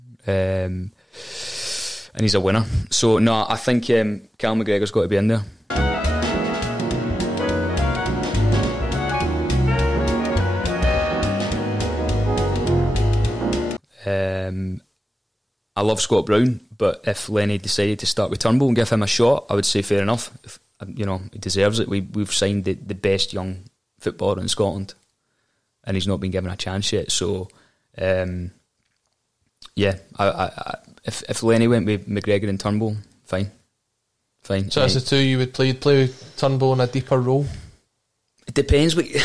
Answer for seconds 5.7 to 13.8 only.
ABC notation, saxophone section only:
X:1
M:4/4
L:1/8
Q:"Swing" 1/4=209
K:Ebm
V:1 name="Saxophone section"
[EAcg] [CEA_f] [C_FAe] [DABf]4 z | z3 [^F,^C^D=B]2 [C^F^A^d] [DA^c^e] [DAc^f] | z3 [A,=D^F^c]2 [^CFB_f] [DAc^f] [Fc=da] | z3 [G,DFB]2 [B,FGd]- (3[B,FGd] [DGBe] [B,FGd] |
[G,DFc]2 [DGBe] [D=Gce]4 z | [K:G#m] z8 | z8 |]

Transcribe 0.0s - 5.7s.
Um, and he's a winner. So, no, I think um, Cal McGregor's got to be in there.